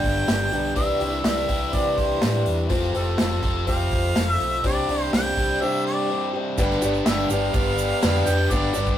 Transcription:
Already playing: steel-string acoustic guitar G2 D3 G3 B3 D4 G4, overdriven electric guitar G2 D3 G3 B3 D4 G4, harmonica G5
0.04 fingered electric bass G1, kick, open hi-hat
0.27 fingered electric bass G1, steel-string acoustic guitar G3 B3 D4 G4, snare, open hi-hat
0.52 fingered electric bass B1, steel-string acoustic guitar G3 B3 D4 G4, open hi-hat
0.76 fingered electric bass C2, steel-string acoustic guitar C3 E3 G3 D4 G4, overdriven electric guitar C4 E4, harmonica E5, kick, open hi-hat
1.00 fingered electric bass C2, steel-string acoustic guitar G3 D4 G4, open hi-hat
1.24 fingered electric bass C2, steel-string acoustic guitar E3 G3 D4 G4, harmonica E5, snare, open hi-hat
1.37 snare
1.49 fingered electric bass C2, overdriven electric guitar C3 G3 C4 E4 G4, kick, open hi-hat
1.72 steel-string acoustic guitar C3 E3 G3 D4 G4, fingered electric bass C3, harmonica D5, kick, open hi-hat
1.98 fingered electric bass C2, harmonica C5, kick, open hi-hat
2.20 fingered electric bass A2, steel-string acoustic guitar E3 G3 D4 G4, snare, open hi-hat
2.46 fingered electric bass E2, open hi-hat
2.69 fingered electric bass F1, steel-string acoustic guitar F3 A3 C4 G4, overdriven electric guitar F4 A4, kick, open hi-hat
2.94 fingered electric bass F1, steel-string acoustic guitar A3 C4 G4, harmonica A4, open hi-hat
3.18 fingered electric bass F1, steel-string acoustic guitar F3 A3 C4 G4, harmonica A4, snare, open hi-hat
3.31 snare
3.42 fingered electric bass F1, overdriven electric guitar F3 C4 F4 A4, kick, open hi-hat
3.66 fingered electric bass F1, steel-string acoustic guitar F3 A3 C4 G4, harmonica F5, kick, open hi-hat
3.91 fingered electric bass F1, kick, open hi-hat
4.15 fingered electric bass F1, steel-string acoustic guitar F3 A3 C4 G4, snare, open hi-hat
4.30 harmonica E5
4.40 fingered electric bass B1, open hi-hat
4.64 fingered electric bass C2, steel-string acoustic guitar C3 G3 C4 D4 G4, harmonica D5, kick, open hi-hat
4.89 fingered electric bass C2, steel-string acoustic guitar C4 D4 G4, open hi-hat
5.12 fingered electric bass C2, steel-string acoustic guitar G3 C4 D4 G4, harmonica G5, snare, open hi-hat
5.26 snare
5.36 fingered electric bass C2, overdriven electric guitar C3 G3 C4 D4 G4, kick, open hi-hat
5.60 steel-string acoustic guitar C3 G3 C4 D4 G4, harmonica E5
5.86 harmonica D5
6.10 steel-string acoustic guitar G3 C4 D4 G4
6.33 steel-string acoustic guitar C4 D4 G4
6.58 fingered electric bass G1, steel-string acoustic guitar G2 D3 G3 B3 D4 G4, harmonium G4 B4 D5, kick, crash, shaker
6.70 snare
6.82 fingered electric bass G1, steel-string acoustic guitar G3 B3 D4 G4, crash, shaker
6.94 shaker
7.06 fingered electric bass G1, steel-string acoustic guitar G2 D3 G3 B3 D4 G4, harmonica E5, snare, crash, shaker
7.29 fingered electric bass G1, steel-string acoustic guitar B3 D4 G4, harmonica F5, crash, shaker
7.33 steel-string acoustic guitar G3
7.54 fingered electric bass G1, steel-string acoustic guitar G3 B3 D4 G4, kick, crash, shaker
7.78 crash, shaker
8.02 fingered electric bass F2, steel-string acoustic guitar G2 D3 G3 B3 D4 G4, snare, crash, shaker
8.25 fingered electric bass F2, steel-string acoustic guitar G3 B3 D4 G4, harmonica G5, crash, shaker
8.50 fingered electric bass G1, steel-string acoustic guitar G2 D3 G3 B3 D4 G4, harmonica D5, kick, crash, shaker
8.73 fingered electric bass G1, steel-string acoustic guitar G3 B3 D4 G4, crash, shaker
8.86 kick, shaker

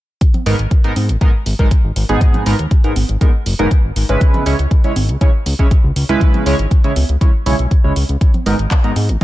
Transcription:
0.21 kick, closed hi-hat
0.34 closed hi-hat, high conga, low conga
0.46 analog synth bass G#1, analog polysynth G#2 G#3 B3 D#4 A#4, open hi-hat
0.59 analog synth bass G#1, closed hi-hat
0.71 kick, closed hi-hat
0.84 analog polysynth G#2 G#3 B3 D#4 A#4, closed hi-hat
0.96 analog synth bass G#2, open hi-hat, high conga
1.09 analog synth bass G#1, closed hi-hat
1.21 analog polysynth G#2 G#3 B3 D#4 A#4, kick, closed hi-hat
1.46 analog synth bass G#1, open hi-hat
1.59 analog synth bass G#1, analog polysynth G#2 G#3 B3 D#4 A#4, kick, closed hi-hat
1.71 kick, closed hi-hat
1.84 analog synth bass G#1
1.96 analog synth bass G#1, open hi-hat
2.09 analog synth bass G#1, analog polysynth G#2 G#3 B3 D#4 G#4, closed hi-hat
2.21 kick, closed hi-hat
2.34 closed hi-hat, high conga, low conga
2.46 analog synth bass G#1, analog polysynth G#2 G#3 B3 D#4 A#4, open hi-hat
2.59 analog synth bass D#2, closed hi-hat
2.71 kick, closed hi-hat
2.84 analog polysynth G#2 G#3 B3 D#4 A#4, closed hi-hat
2.96 analog synth bass G#1, open hi-hat, high conga
3.09 analog synth bass G#1, closed hi-hat
3.21 analog polysynth G#2 G#3 B3 D#4 A#4, kick, closed hi-hat
3.46 analog synth bass F#1, open hi-hat
3.59 analog synth bass F#1, analog polysynth G#2 G#3 B3 D#4 A#4, closed hi-hat
3.71 kick, closed hi-hat
3.84 analog synth bass G#1
3.96 analog synth bass G#1, open hi-hat
4.09 analog synth bass G#1, analog polysynth C#3 G#3 C#4 E4 B4, closed hi-hat
4.21 kick, closed hi-hat
4.34 closed hi-hat, high conga, low conga
4.46 analog synth bass C#2, analog polysynth C#3 G#3 C#4 E4 C#5, open hi-hat
4.59 analog synth bass C#2, closed hi-hat
4.71 kick, closed hi-hat
4.84 analog polysynth C#3 G#3 C#4 E4 C#5, closed hi-hat
4.96 analog synth bass G#1, open hi-hat, high conga
5.09 analog synth bass C#2, closed hi-hat
5.21 analog polysynth C#3 G#3 C#4 E4 C#5, kick, closed hi-hat
5.46 analog synth bass C#2, open hi-hat
5.59 analog synth bass C#2, analog polysynth C#3 G#3 C#4 E4 C#5, kick, closed hi-hat
5.71 kick, closed hi-hat
5.84 analog synth bass C#2
5.96 analog synth bass C#2, open hi-hat
6.09 analog synth bass C#2, analog polysynth C#3 G#3 C#4 E4 B4, closed hi-hat
6.21 kick, closed hi-hat
6.34 closed hi-hat, high conga, low conga
6.46 analog synth bass C#2, analog polysynth C#3 G#3 C#4 E4 C#5, open hi-hat
6.59 analog synth bass G#1, closed hi-hat
6.71 kick, closed hi-hat
6.84 analog polysynth C#3 G#3 C#4 E4 C#5, closed hi-hat
6.96 analog synth bass C#2, open hi-hat, high conga
7.09 analog synth bass C#2, closed hi-hat
7.21 analog polysynth C#3 G#3 C#4 E4 C#5, kick, closed hi-hat
7.46 analog synth bass B1, analog polysynth C#3 G#3 C#4 E4 C#5, open hi-hat
7.59 analog synth bass B1, closed hi-hat
7.71 kick, closed hi-hat
7.84 analog synth bass C#2, analog polysynth C#3 G#3 C#4 E4 C#5
7.96 analog synth bass C#2, open hi-hat
8.09 analog synth bass C#2, closed hi-hat
8.21 kick, closed hi-hat
8.34 closed hi-hat, high conga, low conga
8.46 analog synth bass G#1, analog polysynth G#2 G#3 B3 D#4 A#4, open hi-hat
8.59 analog synth bass G#1, closed hi-hat
8.71 kick, clap, closed hi-hat
8.84 analog polysynth G#2 G#3 B3 D#4 A#4, closed hi-hat
8.96 analog synth bass G#2, open hi-hat, high conga
9.09 analog synth bass G#1, closed hi-hat

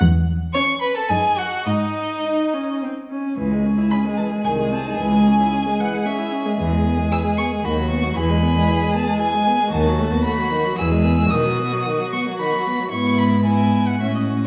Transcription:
0.01 cello E2
0.53 viola C#4, violin C#5 C#6
0.81 violin B4 B5
0.95 violin A4 A5
1.09 cello F#2, viola D#4, violin G#4 G#5
1.38 violin F#4 F#5
1.66 cello G#2, violin D#4 D#5
2.25 viola D#4
2.54 viola C#4
2.83 viola C4
3.10 viola C#4
3.37 cello C#2, viola E3, violin G#4
3.51 viola G#3
3.65 viola C#4
3.78 viola E4
3.91 viola C#4, violin B5
4.05 viola G#3
4.17 viola E3, violin A5
4.31 viola G#3
4.44 cello C2, viola D#3, violin G#5
4.59 viola G#3
4.72 viola C4, violin A5
4.85 viola D#4
4.99 cello C#2, viola E3, violin G#5
5.13 viola G#3
5.27 viola C#4
5.39 viola E4
5.53 viola C#4
5.66 viola G#3
5.79 viola E3, violin F#5
5.93 viola G#3
6.06 viola C#4, violin E5
6.18 viola E4
6.32 viola C#4
6.46 viola G#3
6.59 cello E2, viola E3, violin G#4
6.72 viola G#3
6.84 viola B3
6.98 viola G#3
7.12 viola E3, violin E6
7.24 viola G#3
7.37 viola B3, violin C#6
7.51 viola G#3
7.64 cello D#2, viola D#3, violin F#4 B5
7.77 viola F#3
7.90 viola B3, violin C#6
8.03 viola F#3
8.16 cello E2, viola E3, violin G#4 B5
8.30 viola G#3
8.42 viola B3
8.55 viola G#3
8.68 viola E3
8.82 viola G#3
8.94 viola B3, violin A5
9.07 viola G#3
9.19 viola E3, violin G#5
9.34 viola G#3
9.47 viola B3
9.60 viola G#3
9.71 cello D#2, viola D#3, violin F#4 A5
9.87 viola F#3
9.99 viola A3
10.12 viola B3
10.24 viola A3, violin B5
10.38 viola F#3
10.51 viola D#3
10.65 viola F#3
10.78 cello E2, viola E3, violin G#4 E6
10.91 viola G#3
11.04 viola B3
11.18 viola G#3
11.31 cello B2, viola D#3, violin F#4 D#6
11.45 viola F#3
11.59 viola B3
11.72 viola F#3
11.86 viola D#3
11.99 viola F#3
12.13 viola B3, violin C#6
12.27 viola F#3
12.39 viola D#3, violin B5
12.54 viola F#3
12.67 viola B3
12.80 viola F#3
12.91 cello G#2, viola B3, violin E4 C#6
13.18 violin B5
13.45 viola B3, violin E4 G#5
13.87 violin F#5
14.00 cello A2, viola C#4, violin F#4 E5
14.15 violin D#5

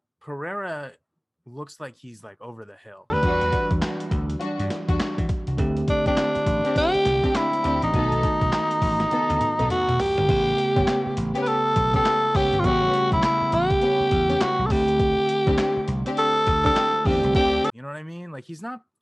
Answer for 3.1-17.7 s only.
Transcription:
Already playing: tine electric piano D3 A3 C4 D4
3.11 slap bass D2, tenor saxophone B4, closed hi-hat
3.22 slap bass E2, tine electric piano E3 G3 D4 F#4, string section G3 D4 F#4, kick, closed hi-hat
3.41 slap bass E2, closed hi-hat
3.52 kick, closed hi-hat
3.70 slap bass E2, kick, closed hi-hat
3.82 snare, clap, closed hi-hat
4.00 closed hi-hat
4.11 slap bass D2, kick, closed hi-hat
4.29 closed hi-hat
4.40 string section G3 D4 F#4, closed hi-hat
4.59 slap bass G2, closed hi-hat
4.70 snare, closed hi-hat
4.88 slap bass E2, string section G3 D4 F#4, kick, closed hi-hat
4.99 snare, clap, closed hi-hat
5.18 slap bass E3, kick, closed hi-hat
5.29 kick, closed hi-hat
5.47 slap bass C2, closed hi-hat
5.57 slap bass D2, tine electric piano D3 A3 C4 G4, kick, closed hi-hat
5.77 closed hi-hat
5.88 tenor saxophone D4, kick, closed hi-hat
6.06 string section C4 D4 G4, tenor saxophone D4, muted slap bass stroke, kick, closed hi-hat
6.17 snare, clap, closed hi-hat
6.35 muted slap bass stroke, closed hi-hat
6.46 slap bass A1, kick, closed hi-hat
6.65 string section C4 D4 G4, closed hi-hat
6.76 tenor saxophone G4, kick, closed hi-hat
6.94 muted slap bass stroke, closed hi-hat
7.05 slap bass C2, snare, closed hi-hat
7.23 string section C4 D4 G4, kick, closed hi-hat
7.35 tenor saxophone E4, snare, clap, closed hi-hat
7.53 closed hi-hat
7.64 slap bass D2, string section C4 D4 G4, closed hi-hat
7.82 slap bass A1, tenor saxophone D#4, closed hi-hat
7.93 slap bass B1, tine electric piano D#3 A3 B3 F#4, string section B3 D#4 A4, kick, closed hi-hat
8.12 slap bass B1, closed hi-hat
8.23 kick, closed hi-hat
8.41 slap bass B1, kick, closed hi-hat
8.52 snare, clap, closed hi-hat
8.71 closed hi-hat
8.82 slap bass A1, kick, open hi-hat
9.00 snare, closed hi-hat
9.11 string section B3 D#4 A4, closed hi-hat, high tom
9.30 slap bass D2, closed hi-hat, high tom
9.41 closed hi-hat, mid tom
9.59 slap bass B1, string section B3 D#4 A4, closed hi-hat, mid tom
9.70 tenor saxophone F#4, closed hi-hat, mid tom
9.88 slap bass B2, closed hi-hat, mid tom
10.00 tenor saxophone G4, floor tom, open hi-hat
10.18 slap bass G1, closed hi-hat, floor tom
10.28 slap bass A1, tine electric piano C#3 A3 B3 G4, kick, closed hi-hat, crash
10.58 closed hi-hat
10.76 slap bass G1, string section B3 C#4 G4, kick, closed hi-hat
10.88 snare, clap, closed hi-hat
11.06 muted slap bass stroke
11.17 slap bass A1, closed hi-hat
11.35 string section B3 C#4 G4, closed hi-hat
11.42 tenor saxophone B4, closed hi-hat
11.48 tenor saxophone A4
11.76 slap bass B1, kick, closed hi-hat
11.94 string section B3 C#4 G4, tenor saxophone A4, kick, closed hi-hat
12.05 snare, clap, closed hi-hat
12.35 slap bass C#2, string section B3 C#4 G4, tenor saxophone G4, kick, open hi-hat
12.53 slap bass G1, closed hi-hat
12.60 tine electric piano C#3, tenor saxophone F4
12.64 slap bass A1, tine electric piano G3 A3 B3, string section B3 C#4 G4, tenor saxophone F#4, kick, closed hi-hat
12.94 closed hi-hat
13.12 slap bass B1, tenor saxophone E4, kick, closed hi-hat
13.23 tenor saxophone E4, snare, clap, closed hi-hat
13.41 muted slap bass stroke
13.52 slap bass A1, tenor saxophone G4, closed hi-hat
13.70 kick, closed hi-hat
13.81 string section B3 C#4 G4, closed hi-hat
14.00 muted slap bass stroke
14.11 slap bass E2, kick, closed hi-hat
14.29 string section B3 C#4 G4, closed hi-hat
14.41 tenor saxophone F#4, muted slap bass stroke, snare, clap, closed hi-hat
14.59 slap bass B1
14.66 tine electric piano D3, tenor saxophone A4
14.70 slap bass D2, tine electric piano A3 C4 G4, tenor saxophone G4, kick, open hi-hat
14.88 closed hi-hat
14.99 kick, closed hi-hat
15.29 closed hi-hat
15.47 slap bass D2, string section C4 D4 G4, kick, closed hi-hat
15.58 snare, clap, closed hi-hat
15.77 muted slap bass stroke
15.88 slap bass C2, closed hi-hat
16.06 string section C4 D4 G4, closed hi-hat
16.17 tenor saxophone A4, closed hi-hat
16.46 slap bass D2, kick, closed hi-hat
16.64 string section C4 D4 G4, tenor saxophone A4, kick, closed hi-hat
16.76 snare, clap, closed hi-hat
17.05 slap bass E2, tine electric piano D3 A3 C4 G4, string section C4 D4 G4, tenor saxophone G4, kick, open hi-hat
17.23 slap bass C2, closed hi-hat
17.34 slap bass D2, string section C4 D4 G4, tenor saxophone G4, kick, closed hi-hat
17.64 tenor saxophone A4, closed hi-hat

